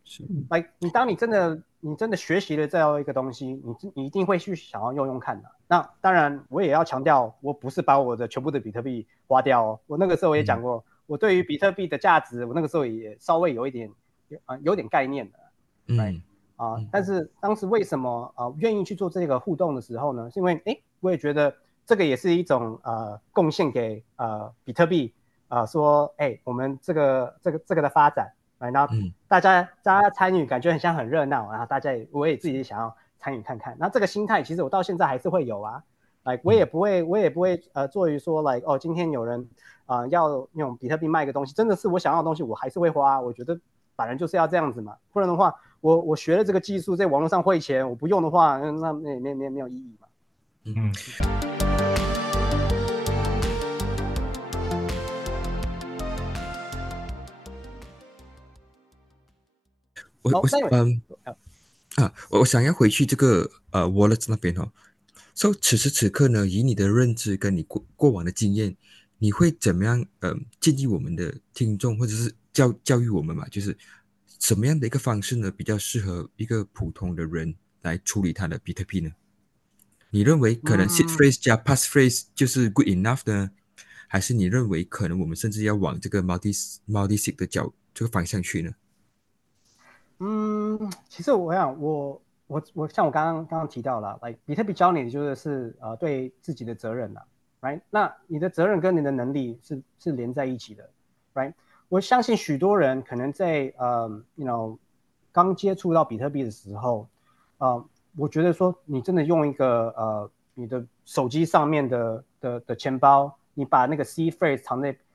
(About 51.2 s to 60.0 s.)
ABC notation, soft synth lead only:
X:1
M:4/4
L:1/16
Q:1/4=82
K:Gm
V:1 name="Soft synth lead"
z2 d6 B2 A2 B3 z | z2 A2 c4 z2 e2 f4 | z2 B2 d c3 G6 z2 |]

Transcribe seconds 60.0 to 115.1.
我我嗯 啊，我我想要回去这个呃 wallet 那边哦。所、以此时此刻呢，以你的认知跟你过过往的经验，你会怎么样呃建议我们的听众或者是教教育我们嘛？就是什么样的一个方式呢，比较适合一个普通的人来处理他的比特币呢？你认为可能嗯 seed phrase 加 pass phrase 就是 good enough 呢？还是你认为可能我们甚至要往这个 multi multi sig 的角这个方向去呢？嗯，其实我想，我我我像我刚刚刚刚提到了，like 比特币教你的就是是呃对自己的责任了，right？那你的责任跟你的能力是是连在一起的，right？我相信许多人可能在呃，you know，刚接触到比特币的时候，呃，我觉得说你真的用一个呃你的手机上面的的的钱包，你把那个 C phrase 藏在